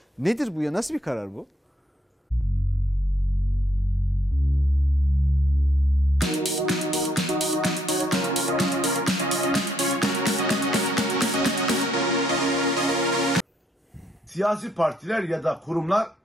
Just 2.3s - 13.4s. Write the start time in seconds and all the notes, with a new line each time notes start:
2.41 F#1
4.31 C#2
6.22 D#4 F#4 A#4, snare, closed hi-hat
6.34 closed hi-hat
6.46 open hi-hat
6.58 D#4 F#4 D#5, closed hi-hat
6.69 snare, closed hi-hat
6.81 closed hi-hat
6.93 D#4 F#4 A#4, open hi-hat
7.05 closed hi-hat
7.17 snare, closed hi-hat
7.29 D#4 F#4 D#5, closed hi-hat
7.41 open hi-hat
7.53 D#4 F#4 D#5, closed hi-hat
7.65 snare, closed hi-hat
7.77 closed hi-hat
7.88 D#4 F#4 C#5, open hi-hat
8.00 closed hi-hat
8.12 C#4 F4 A#4, snare, closed hi-hat
8.24 closed hi-hat
8.36 open hi-hat
8.48 C#4 F4 D#5, closed hi-hat
8.60 snare, closed hi-hat
8.72 closed hi-hat
8.84 C#4 F4 A#4, open hi-hat
8.96 closed hi-hat
9.08 snare, closed hi-hat
9.19 C#4 F4 D#5, closed hi-hat
9.31 open hi-hat
9.43 C#4 F4 D#5, closed hi-hat
9.55 snare, closed hi-hat
9.67 closed hi-hat
9.79 C#4 F4 C#5, open hi-hat
9.91 closed hi-hat
10.03 C#4 F#4 A#4, snare, closed hi-hat
10.15 closed hi-hat
10.27 snare, open hi-hat
10.38 C#4 F#4 D#5, closed hi-hat
10.50 snare, closed hi-hat
10.62 closed hi-hat
10.74 C#4 F#4 A#4, snare, open hi-hat
10.86 closed hi-hat
10.98 C#4 F#4 A#4, snare, closed hi-hat
11.10 closed hi-hat
11.22 snare, open hi-hat
11.34 C#4 F#4 D#5, closed hi-hat
11.46 snare, closed hi-hat
11.58 closed hi-hat
11.69 C#4 F#4 A#4, snare, open hi-hat
11.81 closed hi-hat
11.93 C#4 F4 A#4
12.29 C#4 F4 D#5
12.41 C#4 F4 A#4
12.76 C#4 F4 D#5
12.88 C#4 F4 A#4
13.12 C#4 F4 A#4
13.36 C#4 F4 A#4, snare